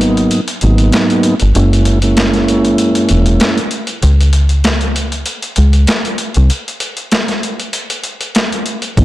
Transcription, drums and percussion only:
0.01 closed hi-hat medium
0.17 closed hi-hat soft
0.31 closed hi-hat medium
0.48 closed hi-hat medium
0.61 closed hi-hat medium
0.78 closed hi-hat soft
0.92 snare loud
0.92 snare medium
0.92 closed hi-hat medium
1.10 closed hi-hat medium
1.23 closed hi-hat medium
1.40 closed hi-hat medium
1.55 closed hi-hat loud
1.73 closed hi-hat medium
1.85 closed hi-hat medium
2.02 closed hi-hat medium
2.17 snare loud
2.17 snare medium
2.17 closed hi-hat medium
2.33 snare soft
2.33 closed hi-hat soft
2.48 closed hi-hat medium
2.65 closed hi-hat soft
2.78 closed hi-hat medium
2.95 closed hi-hat medium
3.09 closed hi-hat medium
3.26 closed hi-hat medium
3.40 snare loud
3.40 snare medium
3.40 closed hi-hat medium
3.58 closed hi-hat medium
3.71 closed hi-hat medium
3.87 closed hi-hat medium
4.02 closed hi-hat loud
4.21 closed hi-hat medium
4.33 closed hi-hat medium
4.49 closed hi-hat medium
4.64 snare loud
4.64 snare medium
4.64 closed hi-hat medium
4.81 closed hi-hat soft
4.96 closed hi-hat medium
5.12 closed hi-hat soft
5.26 closed hi-hat medium
5.42 closed hi-hat medium
5.56 closed hi-hat medium
5.73 closed hi-hat medium
5.87 snare loud
5.87 snare medium
5.87 closed hi-hat medium
6.05 closed hi-hat medium
6.18 closed hi-hat medium
6.34 closed hi-hat medium
6.50 closed hi-hat medium
6.68 closed hi-hat medium
6.80 closed hi-hat medium
6.97 closed hi-hat medium
7.12 snare loud
7.12 snare medium
7.12 closed hi-hat medium
7.28 snare soft
7.28 closed hi-hat soft
7.43 closed hi-hat medium
7.60 closed hi-hat soft
7.73 closed hi-hat medium
7.90 closed hi-hat medium
8.04 closed hi-hat medium
8.21 closed hi-hat medium
8.35 snare loud
8.35 snare medium
8.35 closed hi-hat medium
8.52 closed hi-hat medium
8.66 closed hi-hat medium
8.82 closed hi-hat medium
8.97 kick loud
8.97 closed hi-hat medium

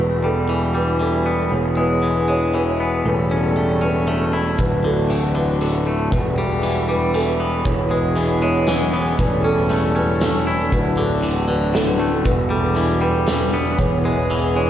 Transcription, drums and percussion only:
4.58 kick medium
4.58 closed hi-hat soft
5.10 closed hi-hat soft
5.61 closed hi-hat soft
6.12 kick medium
6.12 closed hi-hat soft
6.63 closed hi-hat soft
7.14 closed hi-hat soft
7.65 kick medium
7.65 closed hi-hat soft
8.17 closed hi-hat soft
8.68 snare medium
8.68 closed hi-hat soft
9.19 kick medium
9.19 closed hi-hat soft
9.70 closed hi-hat soft
10.21 snare medium
10.21 closed hi-hat soft
10.72 kick medium
10.72 closed hi-hat soft
11.23 closed hi-hat soft
11.75 snare medium
11.75 closed hi-hat soft
12.25 kick medium
12.25 closed hi-hat medium
12.77 closed hi-hat soft
13.28 snare medium
13.28 closed hi-hat soft
13.79 kick medium
13.79 closed hi-hat soft
14.30 closed hi-hat soft

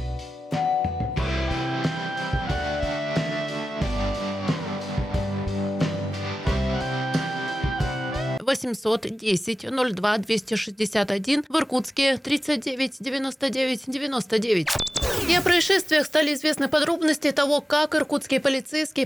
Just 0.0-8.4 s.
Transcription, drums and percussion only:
0.19 open hi-hat soft
0.52 snare medium
0.84 mid tom medium
1.00 floor tom medium
1.17 kick loud
1.17 crash loud
1.51 open hi-hat soft
1.84 snare loud
1.84 open hi-hat medium
2.17 open hi-hat soft
2.33 kick medium
2.50 kick loud
2.50 open hi-hat medium
2.83 open hi-hat soft
3.16 snare loud
3.16 open hi-hat medium
3.48 open hi-hat medium
3.82 kick loud
3.82 open hi-hat medium
4.15 open hi-hat medium
4.48 snare medium
4.48 open hi-hat medium
4.81 open hi-hat medium
4.98 kick medium
5.14 kick loud
5.14 open hi-hat medium
5.48 open hi-hat soft
5.80 snare loud
5.80 open hi-hat medium
6.14 open hi-hat soft
6.47 kick loud
6.47 open hi-hat medium
6.80 open hi-hat soft
7.14 snare loud
7.14 open hi-hat medium
7.14 tambourine medium
7.48 open hi-hat soft
7.64 kick medium
7.80 kick loud
7.80 open hi-hat medium
8.14 open hi-hat medium

